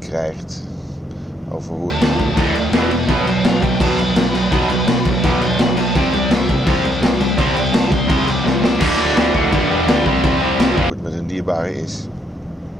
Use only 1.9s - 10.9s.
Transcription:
Already playing: D2 A2 D3 A3 F#4 A5
1.99 D1 D2 A2, snare, crash
2.19 D1 D2 A2, kick, crash
2.37 D1 D2 A2 D3, kick, crash
2.55 D2 A2, crash
2.70 E1 E2 B2 E3, snare, crash
2.75 E3
2.91 E2 B2, crash
3.07 B1 B2 F#3 B3 D4 F#4 B4, kick, crash
3.24 B1 B2 F#3 C5, crash
3.43 B1 B2 F#3 F5, snare, crash
3.62 B1 B2 F#3 G5, kick, crash
3.80 B1 B2 F#3 B3 A5, kick, crash
3.98 B2 F#3 B5, crash
4.15 B1 B2 F#3, snare, crash
4.32 B2 F#3 B3 D4 F#4 B4, crash
4.50 B1 B2 F#3 B3 D4 F#4 B4, kick, crash
4.67 B1 B2 F#3, crash
4.86 B1 B2 F#3, snare, crash
5.05 B1 B2 F#3, kick, crash
5.23 B1 B2 F#3 B3 D6, kick, crash
5.42 B2 F#3 C6, crash
5.58 B1 B2 F#3 B5, snare, crash
5.75 B2 F#3 B3 D4 F#4 B4 A5, crash
5.94 C2 C3 G3 C4 E4 G4 C5 G5, kick, crash
6.12 C2 C3 G3 D5, crash
6.30 C2 C3 G3 E5, snare, crash
6.49 C2 C3 G3, kick, crash
6.65 C2 C3 G3 C4, kick, crash
6.83 C3 G3, crash
7.01 C2 C3 G3, snare, crash
7.20 C3 G3 C4 E4 G4 C5, crash
7.37 C2 C3 G3 C4 E4 G4 C5 D5, kick, crash
7.54 C2 C3 G3 G5, crash
7.72 C2 C3 G3 A5, snare, crash
7.90 C2 C3 G3 C6, kick, crash
8.08 C2 C3 G3 C4, kick, crash
8.27 C3 G3 D6, crash
8.43 C2 C3 G3 D4 D5 C6, snare
8.62 C3 G3 C4 E4 G4 C5 E5 D6, snare
8.80 D1 D2 A2 D3 A3 D4 D5, kick, crash
8.84 F#4
8.97 D1 D2 A2 D3 D4 D5
9.15 D1 D2 A2 D3, snare, crash
9.33 D1 D2 A2 D3 F#4 F#5, kick
9.51 G1 G2 D3 G3 B3 D4 G4, kick, crash
9.69 E1 G2 D3 G3 G4 G5
9.86 D2 G2 D3 G3, snare, crash
10.04 C2 C3 G3 C4 E4 G4 C5, kick
10.22 C2 C3 G3 C4 E4 E5, kick, crash
10.41 C3 G3 C4 E4 E5
10.58 C2 C3 G3 C4, snare, crash
10.75 F1 F2 C3 F3 A3 C4, kick
10.80 F4

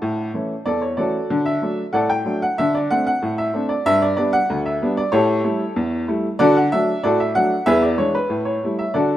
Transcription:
Already playing: A4 D5 F#5
0.02 A2
0.34 E3 A3 C#4
0.66 E2 A4 D5
0.82 C#5
0.97 E3 A3 C#4 F#4 A4 D5
1.30 D3
1.46 E5
1.62 F#3 A3 D4
1.93 A2 A4 D5 F#5
2.10 G5
2.25 F#3 A3 D4
2.42 F#5
2.58 D3 E5
2.75 D5
2.91 A3 C4 D4 F#5
3.07 F#5
3.22 A2
3.38 E5
3.54 A3 C4 D4
3.69 D5
3.86 G2 E5
4.02 D5
4.17 G3 B3 D4 D5
4.33 F#5
4.50 D2
4.66 E5
4.82 G3 B3 D4
4.97 D5
5.12 A2 G4 A4 C#5
5.44 G3 A3 E4
5.76 E2
6.08 G3 A3 E4
6.39 D3 F#4 A4 D5
6.57 F#5
6.72 F#3 A3 D4 E5
7.03 A2 F#4 A4 D5
7.20 E5
7.35 F#3 A3 D4 F#5
7.66 E2 G#4 B4 E5
7.82 D5
7.98 E3 G#3 D4 C#5
8.15 B4
8.29 A2
8.45 C#5
8.64 G3 A3 E4
8.79 E5
8.94 D3 F#4 A4 D5

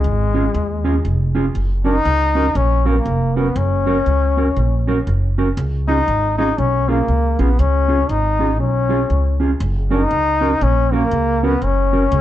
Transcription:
Already playing: G#3
0.04 G#1
0.34 C#4 F4 G#4
0.54 D#2, muted clean electric guitar stroke
0.84 C#4 F4 G#4
1.05 F1
1.35 C#4 F4 G#4
1.55 F#1
1.84 C#4 D#4 F#4 A#4
2.05 C#2
2.35 C#4 F#4 A#4
2.55 A#1 C#4, muted clean electric guitar stroke
2.85 A#3 C#4 F#4 A#4
2.91 B3
2.98 A#3
3.05 F1, muted clean electric guitar stroke
3.36 B3 C#4 F#4 A#4
3.56 F#1 C#4
3.86 C#4 F#4 A#4
4.06 C#2
4.37 C#4 F#4 A#4
4.57 A#1, muted clean electric guitar stroke
4.87 C#4 F#4 A#4
5.07 F#1, muted clean electric guitar stroke
5.38 C#4 F#4 A#4
5.57 C#2
5.88 C#4 D#4 F4 G#4
6.08 G#1
6.38 C#4 D#4 F4 G#4
6.58 B1 C#4, muted clean electric guitar stroke
6.88 A#3 C#4 F4 G#4
7.08 C#2, muted clean electric guitar stroke
7.39 A#1 B3 C#4 F4 G#4
7.59 C#2 C#4
7.88 C#4 F4 G#4
8.09 G#1 D#4
8.39 C#4 F4 G#4
8.59 B1 C#4, muted clean electric guitar stroke
8.89 C#4 F4 G#4
9.09 C#2, muted clean electric guitar stroke
9.40 C#4 F4 G#4
9.60 F#1
9.91 C#4 D#4 F#4 A#4
10.11 C#2
10.41 C#4 F#4 A#4
10.61 A#1 C#4, muted clean electric guitar stroke
10.92 A#3 C#4 F#4 A#4
11.11 C#2, muted clean electric guitar stroke
11.43 B3 C#4 F#4 A#4
11.62 F#1 C#4
11.93 C#4 F#4 A#4
12.12 C#2

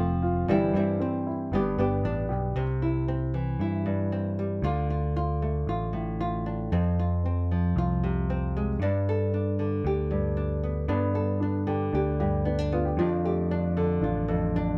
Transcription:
Already playing: F1 F2 F3 A3 C4 F4
0.23 F4
0.48 G1 G2 E3 G3 C4 E4 G4
0.74 G2 G3 C4 E4
1.00 C4
1.27 E4
1.52 G1 G2 B3 D4 G4
1.78 G1 B3 D4 G4
2.04 A1 D4
2.29 B1 G4
2.56 C2 C3 C4
2.82 E4
3.08 C4
3.34 E3
3.60 G2 E4
3.86 G2
4.12 C4
4.39 G3
4.62 D2 D3 F4
4.90 F4
5.17 F4
5.42 A3
5.67 A1 F4
5.93 A2
6.21 F4
6.46 D4
6.72 F2 C4
6.99 F4
7.26 C4
7.51 F3
7.76 C2 F4
8.04 C3
8.30 C4
8.57 G#3
8.80 G2 D4
9.09 A4
9.34 D4
9.59 D3
9.85 D2 G4
10.11 G2
10.37 D4
10.63 B3
10.88 G2 B3 D4
11.14 B3 A4
11.40 D4
11.67 D3 G4
11.93 D2 D4 G4
12.20 G2 G4
12.45 B3 D4
12.59 D4
12.72 B3 F4
12.85 G4
12.97 F2 F3 D4
13.24 A3 G4
13.51 D4
13.76 D3 A4
14.02 A1 D4 F4
14.28 F2 A4
14.55 D4

